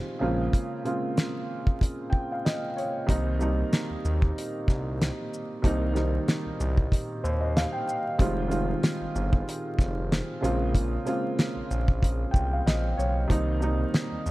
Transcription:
Already playing: D#3 G3 G#3 C4 F4
0.19 A#1 C#3 G#3 A#3 C4 F4
0.53 kick, closed hi-hat
0.83 C#3 G#3 A#3 C4 F4, closed hi-hat
1.17 snare, closed hi-hat
1.67 kick
1.81 kick, closed hi-hat
2.10 G5, kick
2.32 F5
2.45 D#5, snare, closed hi-hat
2.76 C#5, closed hi-hat
3.06 C2 D#3 G3 A#3 C4 D#4, kick, closed hi-hat
3.39 D#3 G3 A#3 C4 D#4, shaker
3.73 snare, closed hi-hat
3.90 D#2
4.05 D#2, shaker
4.22 kick
4.38 closed hi-hat
4.68 C2, kick, snare, shaker
5.02 snare, closed hi-hat
5.34 shaker
5.62 C2 D#3 G3 A#3 C4 D#4, kick, closed hi-hat
5.93 D#3 G3 A#3 C4 D#4, snare, shaker
6.28 snare, closed hi-hat
6.46 C2
6.60 C2, shaker
6.77 kick
6.92 kick, closed hi-hat
7.24 D#2 C5, shaker
7.41 D#5
7.57 F5, snare, closed hi-hat
7.73 G5
7.87 G5, shaker
8.18 F1 D#3 G3 G#3 C4 F4, kick, closed hi-hat
8.48 D#3 G3 G#3 C4 F4, closed hi-hat, shaker
8.83 snare, closed hi-hat
9.01 G1
9.15 G1, shaker
9.33 kick
9.49 closed hi-hat
9.79 F1, kick, snare, shaker
10.12 snare, closed hi-hat
10.41 A#1 C#3 G#3 A#3 C4 F4, closed hi-hat, shaker
10.75 kick, closed hi-hat
11.04 C#3 G#3 A#3 C4 F4, closed hi-hat, shaker
11.39 snare, closed hi-hat
11.56 A#1
11.71 A#1, shaker
11.88 kick
12.03 kick, closed hi-hat
12.31 C2 G5, kick
12.36 shaker
12.53 F5
12.66 A#1 D#5, snare, closed hi-hat
12.97 B1 C#5, shaker
13.28 C2 D#3 G3 A#3 C4 D#4, kick, closed hi-hat
13.60 D#3 G3 A#3 C4 D#4, shaker
13.94 snare, closed hi-hat
14.11 D#2
14.26 D#2, shaker

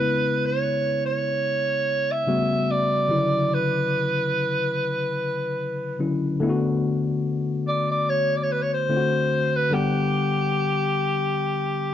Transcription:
Already playing: C#3 G#3 B3 E4 B4
0.46 C#5
1.06 C#5
2.12 E5
2.27 C#3 G3 A3 B3 F#4
2.71 D5
3.08 C#3 D3 F#3 E4
3.54 B4
5.99 D3 F#3 C#4 E4
6.40 D3 A3 B3 E4
6.49 F#4
7.67 D5
7.91 D5
8.09 C#5
8.36 D5
8.43 C#5
8.52 B4
8.62 C#5
8.74 C5
8.89 D3 A3 C4 F4
8.97 F#4
9.56 B4
9.70 D3 G3 B3 G4 F#5

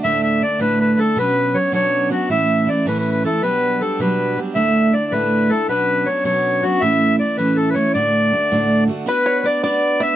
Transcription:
0.03 D2 A2 D3 A3 D4 E4 E5
0.23 E5
0.41 D3 A3 D4 E4 D5
0.59 D2 A2 D3 A3 D4 E4 B4
0.81 B4
0.97 D3 A3 D4 E4 A4
1.16 B2 F#3 B3 C#4 D4 B4
1.54 F#3 B3 C#4 D4 C#5
1.72 B2 F#3 B3 C#4 D4 C#5
2.10 F#3 B3 C#4 D4 F#4
2.29 A2 E3 A3 C#4 E4 E5
2.67 E3 A3 C#4 E4 D5
2.86 A2 E3 A3 C#4 E4 B4
2.99 B4
3.12 B4
3.23 E3 A3 C#4 E4 A4
3.43 B2 F#3 G3 B3 D4 B4
3.80 F#3 G3 B3 D4 A4
3.99 B2 F#3 G3 B3 D4 B4
4.37 F#3 G3 B3 D4
4.55 D2 A2 D3 A3 D4 E4 E5
4.92 D3 D4 E4 D5
5.11 D2 A2 D3 A3 D4 E4 B4
5.48 D3 A3 D4 E4 A4
5.68 B2 F#3 B3 C#4 D4 B4
6.06 F#3 B3 C#4 D4 C#5
6.24 B2 F#3 B3 C#4 D4 C#5
6.63 F#3 B3 C#4 D4 F#4
6.80 A2 E3 A3 C#4 E4 E5
7.19 E3 A3 C#4 E4 D5
7.37 A2 E3 A3 C#4 E4 B4
7.56 A4
7.70 B4
7.74 E3 A3 C#4 E4 C#5
7.94 D2 A2 D3 A3 D4 F#4 D5
8.31 D3 A3 D4 F#4
8.51 D2 A2 D3 A3 D4 F#4
8.87 D3 A3 D4 F#4
9.06 B3 D4 F#4 B4
9.26 C#5
9.44 B3 D4 F#4 B4 D5
9.63 B3 D4 F#4 B4 D5
10.00 B3 D4 F#4 B4 E5

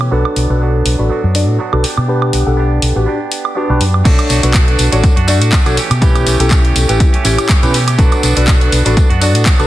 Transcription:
Already playing: E3 A3 C#4 G4
0.01 high woodblock
0.11 B1 F#3 B3 D4 F#4 A4 B4, tambourine
0.25 tambourine, high woodblock
0.36 B1, open hi-hat
0.49 B1 D4 F#4 A4 B4, tambourine
0.60 F#3 B3 D4 F#4, tambourine
0.86 B1, open hi-hat, tambourine
0.99 A1 D4 F#4 A4 B4
1.09 F#3 B3 D4 F#4, muted fingered electric bass stroke, tambourine
1.24 F#2
1.34 D4 F#4 A4 D5, open hi-hat, tambourine
1.48 A2
1.59 F#3 B3 D4 F#4, tambourine
1.73 B1 D4 F#4 A4 B4, high woodblock
1.83 B3 D4 G4, muted fingered electric bass stroke, open hi-hat, tambourine
1.97 B2, high woodblock
2.08 D4 G4 B4 F#5, tambourine
2.22 high woodblock
2.33 B1, open hi-hat, tambourine
2.46 B1 D4 G4 A4 F#5, tambourine
2.57 B3 D4 G4, tambourine
2.71 tambourine
2.82 B1, open hi-hat, tambourine
2.95 A1 D4 F#4 G4 B4, tambourine
3.06 B3 D4 G4, tambourine
3.31 open hi-hat, tambourine
3.45 high woodblock
3.55 B3 D4 F#4 G4 B4, tambourine
3.69 B1 D4 F#4 G4 B4, tambourine
3.81 F#2, open hi-hat, tambourine
3.94 high woodblock
4.05 B1 A3 D4 F#4 A4 C#5, kick, closed hi-hat, crash, tambourine
4.19 closed hi-hat, tambourine, high woodblock
4.29 B1 A3 D4 F#4, open hi-hat, tambourine
4.43 B1 D4 F#4 A4 B4, closed hi-hat, tambourine
4.54 A3 D4 F#4, kick, clap, closed hi-hat, tambourine
4.67 D4 F#4, closed hi-hat
4.79 B1, open hi-hat, tambourine
4.92 A1 D4 F#4 A4 C#5, closed hi-hat, tambourine
5.04 kick, closed hi-hat, tambourine
5.16 F#2 D4 F#4, closed hi-hat
5.27 A3 D4 F#4 A4 D5, open hi-hat, tambourine
5.41 A2 D4 F#4, closed hi-hat, tambourine
5.52 A3 D4 F#4, kick, clap, closed hi-hat, tambourine
5.66 B1 D4 F#4 A4 C#5, closed hi-hat, tambourine, high woodblock
5.76 E3 A3 C#4 G4, muted fingered electric bass stroke, open hi-hat, tambourine
5.90 B2 A3 C#4 G4, closed hi-hat, tambourine, high woodblock
6.01 E3 A3 C#4 E4 G4 B4, kick, closed hi-hat, tambourine
6.15 closed hi-hat, tambourine, high woodblock
6.25 B1 E3 A3 C#4 G4, open hi-hat, tambourine
6.39 B1 C#4 E4 G4 A4, closed hi-hat, tambourine
6.51 E3 A3 C#4, kick, clap, closed hi-hat, tambourine
6.64 A3 C#4 G4, closed hi-hat
6.75 B1, open hi-hat, tambourine
6.88 A1 A3 C#4 E4 G4 B4, closed hi-hat, tambourine
7.00 kick, closed hi-hat, tambourine
7.13 A3 C#4 G4, muted fingered electric bass stroke, closed hi-hat
7.24 A1 E3 A3 C#4 E4 G4 C#5, open hi-hat, tambourine
7.37 A3 C#4 G4, closed hi-hat, tambourine, high woodblock
7.49 E3 A3 C#4 G4, kick, clap, closed hi-hat, tambourine
7.62 B2 C#4 E4 G4 B4, closed hi-hat, tambourine
7.73 E3 A3 C#4 G4, open hi-hat, tambourine
7.87 A3 C#4 G4, closed hi-hat, tambourine, high woodblock
7.98 B1 F#3 B3 D4 F#4 A4 B4, kick, closed hi-hat, tambourine
8.12 closed hi-hat, tambourine, high woodblock
8.22 B1 F#3 B3 D4 F#4, open hi-hat, tambourine
8.36 B1 B3 D4 F#4 A4 B4, closed hi-hat, tambourine
8.47 F#3 D4 F#4, kick, clap, closed hi-hat, tambourine
8.60 B3 D4 F#4, closed hi-hat
8.72 B1, open hi-hat, tambourine
8.85 A1 B3 D4 F#4 A4 B4, closed hi-hat, tambourine
8.97 kick, closed hi-hat, tambourine
9.10 F#2 B3 D4 F#4, closed hi-hat
9.21 F#3 B3 D4 F#4 A4 D5, open hi-hat, tambourine
9.34 A2 B3 D4 F#4, closed hi-hat, tambourine
9.46 F#3 B3 D4 F#4, kick, clap, closed hi-hat, tambourine
9.59 B1 D4 F#4 A4 B4, closed hi-hat, tambourine, high woodblock

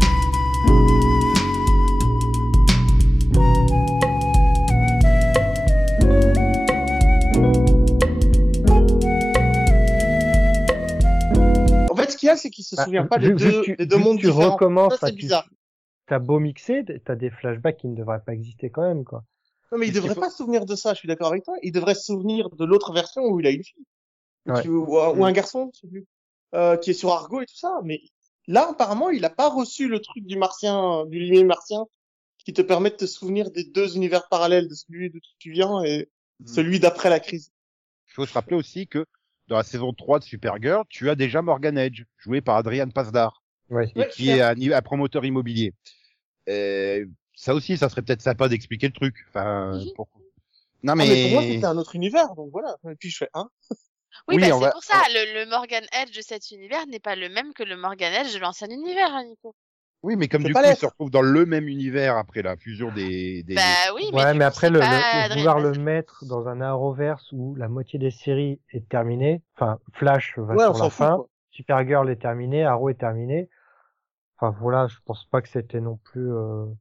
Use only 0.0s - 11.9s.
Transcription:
Already playing: A#2 C#4 D#4 F#4 B4
0.00 C2 B5, snare, closed hi-hat
0.22 closed hi-hat
0.32 B5, closed hi-hat
0.54 closed hi-hat
0.64 B1 A#3 C#4 D#4, kick, closed hi-hat
0.68 F#4 G#4
0.88 closed hi-hat
1.02 closed hi-hat
1.21 muted upright bass stroke, closed hi-hat
1.34 F#1, snare, closed hi-hat
1.54 closed hi-hat
1.67 kick, closed hi-hat
1.88 closed hi-hat
2.00 A#1, closed hi-hat
2.21 closed hi-hat
2.34 closed hi-hat
2.54 kick, closed hi-hat
2.67 B1, snare, closed hi-hat
2.88 kick, closed hi-hat
3.00 kick, closed hi-hat
3.21 closed hi-hat
3.31 B1 A#2 D#3 C#4, kick, closed hi-hat
3.35 F#4 B4 A#5
3.55 closed hi-hat
3.68 G#5, closed hi-hat
3.88 muted upright bass stroke, closed hi-hat
4.01 C#2, cross-stick, closed hi-hat
4.21 closed hi-hat
4.34 kick, closed hi-hat
4.55 closed hi-hat
4.68 A#1 F#5, closed hi-hat
4.88 closed hi-hat
5.01 E5, kick, closed hi-hat
5.21 closed hi-hat
5.34 G1, cross-stick, closed hi-hat
5.56 closed hi-hat
5.67 D#5, kick, closed hi-hat
5.88 closed hi-hat
5.98 F#1 A3 C#4 E4, kick, closed hi-hat
6.02 F#4 C5 C#5
6.11 C#5
6.22 closed hi-hat
6.35 F#5, closed hi-hat
6.54 muted upright bass stroke, closed hi-hat
6.68 C#2, cross-stick, closed hi-hat
6.88 closed hi-hat
7.01 kick, closed hi-hat
7.21 closed hi-hat
7.31 B1 A3 C4 D#4, closed hi-hat
7.36 F#4 A#4
7.43 B4
7.54 closed hi-hat
7.67 kick, closed hi-hat
7.88 closed hi-hat
8.01 D#2, cross-stick, closed hi-hat
8.22 kick, closed hi-hat
8.33 kick, closed hi-hat
8.54 closed hi-hat
8.64 E2 G#3 B3 G#4, kick, closed hi-hat
8.69 F#4 A4 G#5
8.76 A#4
8.89 closed hi-hat
9.02 F#5, closed hi-hat
9.21 muted upright bass stroke, closed hi-hat
9.34 B1, cross-stick, closed hi-hat
9.54 closed hi-hat
9.67 E5, kick, closed hi-hat
9.88 closed hi-hat
10.00 D#2, closed hi-hat
10.21 closed hi-hat
10.34 kick, closed hi-hat
10.54 closed hi-hat
10.68 E2 D#5, cross-stick, closed hi-hat
10.89 closed hi-hat
11.00 F5, kick, closed hi-hat
11.21 closed hi-hat
11.31 G#3 B3 D#4, kick
11.35 F2 F4 B4 F5, closed hi-hat
11.55 closed hi-hat
11.66 kick, closed hi-hat
11.70 F5

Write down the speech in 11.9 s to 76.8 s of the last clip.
En fait, ce qu'il y a, c'est qu'ils se bah, souviennent pas vu- des deux, tu, des deux mondes tu différents. recommences, Ça, c'est tu- bizarre. t'as beau mixer, t'as des flashbacks qui ne devraient pas exister quand même, quoi. Non, mais devraient faut- pas se souvenir de ça, je suis d'accord avec toi. Ils devraient se souvenir de l'autre version où il a une fille. Ouais. Tu- ou, ou un garçon, je sais plus. Euh, qui est sur Argo et tout ça. Mais là, apparemment, il a pas reçu le truc du martien, du limier martien, qui te permet de te souvenir des deux univers parallèles, de celui d'où tu viens et celui d'après la crise. Il faut se rappeler aussi que dans la saison 3 de Supergirl, tu as déjà Morgan Edge, joué par Adrian Pasdar, Ouais. et qui est un, un promoteur immobilier. Euh, ça aussi, ça serait peut-être sympa d'expliquer le truc. Enfin, pour- Non mais, mais pour moi, c'était un autre univers, donc voilà. Et puis je fais, hein. Oui, Oui, bah, c'est va- pour ça. Le, le Morgan Edge de cet univers n'est pas le même que le Morgan Edge de l'ancien univers, hein, Nico. Oui, mais comme du coup, ils se retrouvent dans le même univers après la fusion des. des... Bah oui, mais, ouais, mais après le, le- vouloir le mettre dans un Arrowverse où la moitié des séries est terminée, enfin Flash va Ouais, sur la fout, fin, quoi. Supergirl est terminée, Arrow est terminé. Enfin voilà, je pense pas que c'était non plus euh,